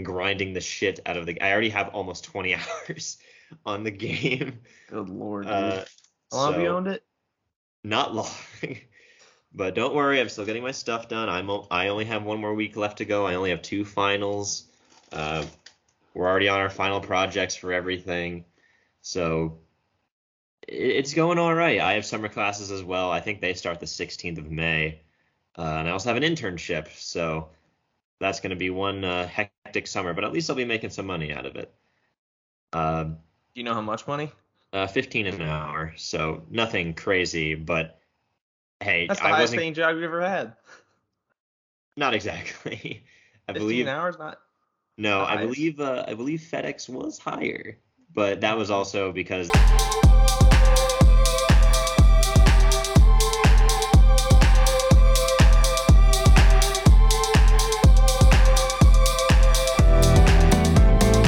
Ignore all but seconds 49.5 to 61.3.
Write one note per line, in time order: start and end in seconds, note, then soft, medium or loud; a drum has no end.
49.50 50.02 A4 medium
49.50 50.99 G5 medium
49.50 50.02 C6 medium
49.55 kick loud
49.55 clap loud
49.55 closed hi-hat medium
49.67 closed hi-hat soft
49.79 open hi-hat loud
49.79 tambourine medium
49.91 closed hi-hat soft
49.91 tambourine medium
50.03 51.96 C5 medium
50.03 52.93 D6 medium
50.03 kick loud
50.03 closed hi-hat medium
50.03 tambourine soft
50.28 open hi-hat loud
50.28 tambourine loud
50.41 kick medium
50.41 closed hi-hat soft
50.41 tambourine medium
50.52 kick loud
50.52 clap loud
50.52 closed hi-hat medium
50.52 tambourine soft
50.65 closed hi-hat soft
50.76 open hi-hat loud
50.76 tambourine medium
50.89 closed hi-hat soft
50.89 tambourine medium
51.01 52.94 E5 medium
51.01 kick loud
51.01 closed hi-hat medium
51.01 tambourine soft
51.25 open hi-hat loud
51.25 tambourine medium
51.38 closed hi-hat medium
51.38 tambourine soft
51.50 kick loud
51.50 clap loud
51.50 closed hi-hat medium
51.63 closed hi-hat soft
51.73 open hi-hat loud
51.73 tambourine loud
51.87 closed hi-hat soft
51.87 tambourine medium
51.98 52.95 G4 medium
51.98 kick loud
51.98 closed hi-hat medium
51.98 tambourine soft
52.23 open hi-hat loud
52.23 tambourine loud
52.36 kick medium
52.36 closed hi-hat soft
52.36 tambourine medium
52.47 kick loud
52.47 clap loud
52.47 closed hi-hat medium
52.47 tambourine soft
52.60 closed hi-hat soft
52.72 open hi-hat loud
52.72 tambourine medium
52.84 closed hi-hat soft
52.84 tambourine soft
52.95 53.93 A4 medium
52.95 54.89 G5 medium
52.95 53.93 C6 medium
52.95 kick loud
52.95 closed hi-hat medium
52.95 tambourine soft
53.20 open hi-hat loud
53.20 tambourine medium
53.33 closed hi-hat medium
53.33 tambourine soft
53.45 kick loud
53.45 clap loud
53.45 closed hi-hat medium
53.45 tambourine soft
53.58 closed hi-hat soft
53.69 open hi-hat loud
53.69 tambourine medium
53.82 closed hi-hat soft
53.82 tambourine medium
53.93 55.87 C5 medium
53.93 56.83 D6 medium
53.93 kick loud
53.93 closed hi-hat medium
53.93 tambourine soft
54.18 open hi-hat loud
54.18 tambourine medium
54.30 kick medium
54.30 closed hi-hat medium
54.30 tambourine soft
54.42 kick loud
54.42 clap loud
54.42 closed hi-hat medium
54.42 tambourine soft
54.55 closed hi-hat soft
54.66 open hi-hat loud
54.66 tambourine medium
54.79 closed hi-hat medium
54.79 tambourine soft
54.91 55.87 E5 medium
54.91 kick loud
54.91 closed hi-hat medium
54.91 tambourine soft
55.15 open hi-hat loud
55.15 tambourine medium
55.28 closed hi-hat medium
55.28 tambourine medium
55.39 kick loud
55.39 clap loud
55.39 closed hi-hat medium
55.39 tambourine soft
55.53 closed hi-hat soft
55.64 open hi-hat loud
55.64 tambourine medium
55.77 closed hi-hat medium
55.77 tambourine medium
55.89 56.85 G4 medium
55.89 56.85 E5 medium
55.89 kick loud
55.89 closed hi-hat medium
55.89 tambourine soft
56.13 open hi-hat loud
56.13 tambourine medium
56.25 kick medium
56.25 closed hi-hat medium
56.25 tambourine soft
56.37 kick loud
56.37 clap loud
56.37 closed hi-hat medium
56.50 closed hi-hat soft
56.62 open hi-hat loud
56.62 tambourine medium
56.75 closed hi-hat medium
56.75 tambourine soft
56.86 57.83 A4 medium
56.86 58.79 G5 medium
56.86 57.83 C6 medium
56.86 kick loud
56.86 closed hi-hat medium
56.86 tambourine soft
57.11 open hi-hat loud
57.11 tambourine medium
57.24 closed hi-hat medium
57.24 tambourine soft
57.35 kick loud
57.35 clap loud
57.35 closed hi-hat medium
57.35 tambourine soft
57.48 closed hi-hat soft
57.59 open hi-hat medium
57.59 tambourine medium
57.72 closed hi-hat medium
57.72 tambourine medium
57.84 58.80 C5 medium
57.84 60.74 D6 medium
57.84 kick loud
57.84 closed hi-hat medium
57.84 tambourine soft
57.97 closed hi-hat soft
58.08 open hi-hat loud
58.08 tambourine medium
58.21 kick medium
58.21 closed hi-hat medium
58.21 tambourine soft
58.32 kick loud
58.32 clap loud
58.32 closed hi-hat medium
58.32 tambourine soft
58.45 closed hi-hat soft
58.56 open hi-hat loud
58.56 tambourine medium
58.70 closed hi-hat medium
58.70 tambourine soft
58.81 59.78 C5 medium
58.81 60.75 E5 medium
58.81 kick loud
58.81 closed hi-hat medium
58.81 tambourine soft
58.94 closed hi-hat soft
59.06 open hi-hat loud
59.06 tambourine medium
59.18 closed hi-hat medium
59.18 tambourine soft
59.30 kick loud
59.30 clap loud
59.30 closed hi-hat medium
59.43 closed hi-hat soft
59.55 open hi-hat loud
59.55 tambourine medium
59.67 closed hi-hat medium
59.67 tambourine medium
59.79 60.14 E1 loud
59.79 60.13 E3 medium
59.79 60.13 G4 medium
59.79 60.76 G4 medium
59.79 60.13 B4 medium
59.79 60.13 D5 medium
59.79 60.13 E5 loud
59.79 kick loud
59.79 closed hi-hat medium
59.79 tambourine soft
60.02 open hi-hat loud
60.02 tambourine medium
60.16 60.50 E2 medium
60.16 60.49 E3 medium
60.16 60.49 G4 medium
60.16 60.49 B4 medium
60.16 60.49 D5 medium
60.16 60.49 F#5 medium
60.16 kick medium
60.16 closed hi-hat medium
60.16 tambourine soft
60.27 kick loud
60.27 clap loud
60.27 closed hi-hat medium
60.27 tambourine soft
60.41 closed hi-hat soft
60.51 60.74 E2 medium
60.51 60.63 A3 medium
60.51 60.63 G4 medium
60.51 60.63 B4 medium
60.51 60.63 D5 medium
60.51 60.63 F#5 loud
60.51 open hi-hat loud
60.51 tambourine medium
60.64 closed hi-hat medium
60.64 tambourine medium
60.76 60.99 A1 medium
60.76 60.87 A3 loud
60.76 60.87 G4 medium
60.76 61.28 A4 medium
60.76 60.87 A4 medium
60.76 60.87 C5 medium
60.76 60.87 E5 loud
60.76 61.28 G5 medium
60.76 61.28 C6 medium
60.76 kick loud
60.76 closed hi-hat medium
60.76 tambourine soft
61.01 61.28 A1 medium
61.01 61.17 A3 medium
61.01 61.17 G4 medium
61.01 61.17 A4 medium
61.01 61.17 C5 medium
61.01 61.17 E5 medium
61.01 open hi-hat loud
61.01 tambourine loud
61.14 closed hi-hat medium
61.14 tambourine medium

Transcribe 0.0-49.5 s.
grinding the shit out of the. I already have almost 20 hours on the game. Good lord. Uh, How long have you owned it? not long. but don't worry, I'm still getting my stuff done. I'm I only have one more week left to go. I only have two finals. Uh, we're already on our final projects for everything. So it's going all right. I have summer classes as well. I think they start the 16th of May. Uh, and I also have an internship. So that's going to be one uh, hectic summer, but at least I'll be making some money out of it. Uh, Do you know how much money? uh, 15 an hour, so nothing crazy, but hey, That's the I highest wasn't paying job you've ever had. not exactly. I 15 believe hours, not. no, I highest. believe uh, I believe FedEx was higher, but that was also because